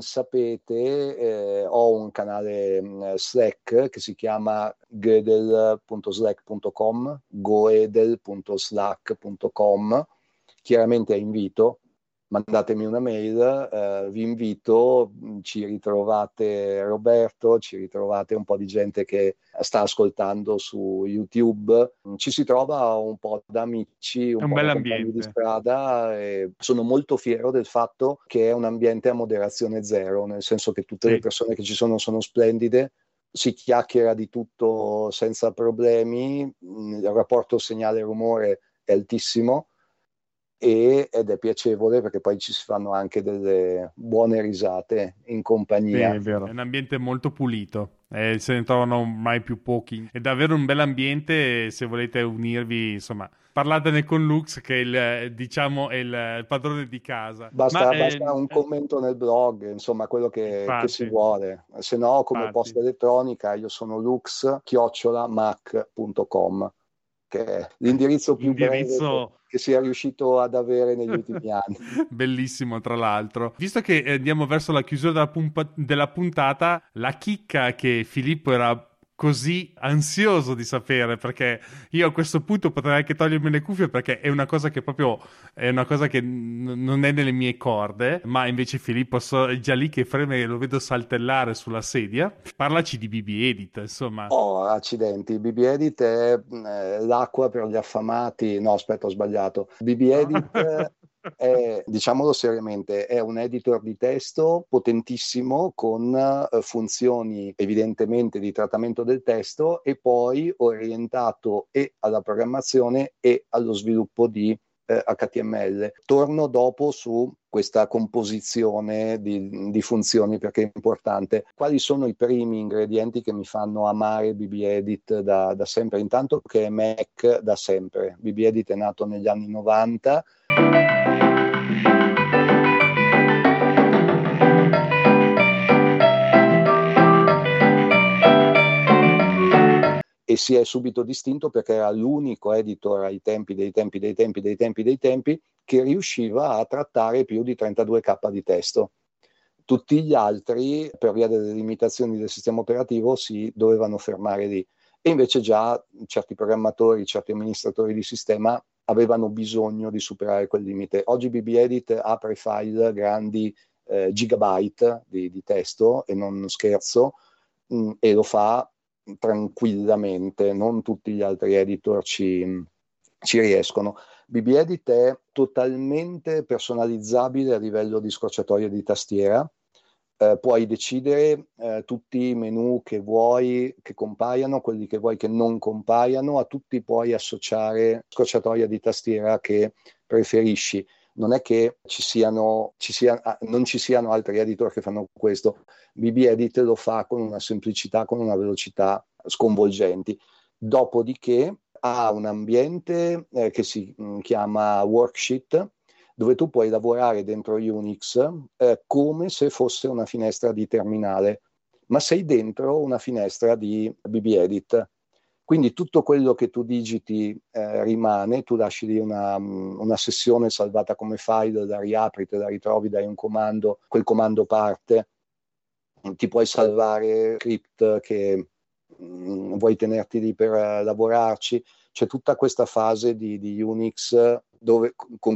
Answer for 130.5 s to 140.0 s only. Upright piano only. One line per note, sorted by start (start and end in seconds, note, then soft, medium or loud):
130.58 130.74 B3 medium
130.58 130.74 D4 medium
130.58 130.74 E4 medium
131.06 131.11 C4 medium
131.06 131.11 E4 medium
131.06 131.11 G4 medium
131.21 131.43 C4 medium
131.21 131.44 E4 medium
131.21 131.44 G4 medium
131.85 132.02 C4 medium
131.85 132.02 E4 medium
131.85 132.02 G4 medium
132.33 132.39 B3 medium
132.33 132.39 D4 medium
132.33 132.39 G4 medium
132.48 132.71 B3 medium
132.48 132.71 D4 medium
132.48 132.72 G4 medium
133.13 133.30 B3 medium
133.13 133.30 D4 medium
133.13 133.30 G4 medium
133.61 133.67 B3 medium
133.61 133.67 D4 medium
133.61 133.67 G4 medium
133.77 134.00 B3 medium
133.77 134.00 D4 medium
133.77 134.00 G4 medium
134.41 134.58 B3 medium
134.41 134.58 D4 medium
134.41 134.58 G4 medium
135.05 135.27 B3 medium
135.05 135.27 D4 medium
135.05 135.28 G4 medium
135.69 135.91 B3 medium
135.69 135.92 D4 medium
135.69 135.92 G4 medium
136.33 136.55 C4 medium
136.33 136.55 E4 medium
136.33 136.56 G4 medium
136.96 137.19 C4 medium
136.96 137.19 E4 medium
136.96 137.19 G4 medium
137.60 137.83 B3 medium
137.60 137.83 D4 medium
137.60 137.84 G4 medium
138.24 138.47 B3 medium
138.24 138.47 D4 medium
138.24 138.47 G4 medium
138.89 139.11 A3 medium
138.89 139.11 D4 medium
138.89 139.12 F#4 medium
139.53 139.75 A3 medium
139.53 139.75 D4 medium
139.53 139.76 F#4 loud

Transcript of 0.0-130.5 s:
sapete eh, ho un canale um, Slack che si chiama goedel.slack.com goedel.slack.com chiaramente invito mandatemi una mail, eh, vi invito, ci ritrovate Roberto, ci ritrovate un po' di gente che sta ascoltando su YouTube, ci si trova un po' da amici, un, un po' ambiente di strada e sono molto fiero del fatto che è un ambiente a moderazione zero, nel senso che tutte sì. le persone che ci sono sono splendide, si chiacchiera di tutto senza problemi, il rapporto segnale-rumore è altissimo e, ed è piacevole perché poi ci si fanno anche delle buone risate in compagnia. Sì, è, vero. è un ambiente molto pulito. Eh, se ne trovano mai più pochi. È davvero un bel ambiente. Se volete unirvi, insomma, parlatene con Lux, che è il, diciamo, è il padrone di casa. Basta, Ma, basta eh, un commento nel blog, insomma, quello che, che si vuole. Se no, come infatti. posta elettronica, io sono lux-mac.com che è l'indirizzo più Indirizzo... breve che sia riuscito ad avere negli ultimi anni. Bellissimo, tra l'altro. Visto che andiamo verso la chiusura della, pumpa- della puntata, la chicca che Filippo era così ansioso di sapere perché io a questo punto potrei anche togliermi le cuffie perché è una cosa che proprio è una cosa che n- non è nelle mie corde ma invece Filippo so, è già lì che freme lo vedo saltellare sulla sedia. Parlaci di BB Edit insomma. Oh accidenti BB Edit è eh, l'acqua per gli affamati no aspetta ho sbagliato. BB Edit è, diciamolo seriamente, è un editor di testo potentissimo con uh, funzioni evidentemente di trattamento del testo e poi orientato e alla programmazione e allo sviluppo di eh, HTML. Torno dopo su questa composizione di, di, funzioni perché è importante. Quali sono i primi ingredienti che mi fanno amare BBEdit da, da sempre? Intanto che è Mac da sempre. BBEdit è nato negli anni 90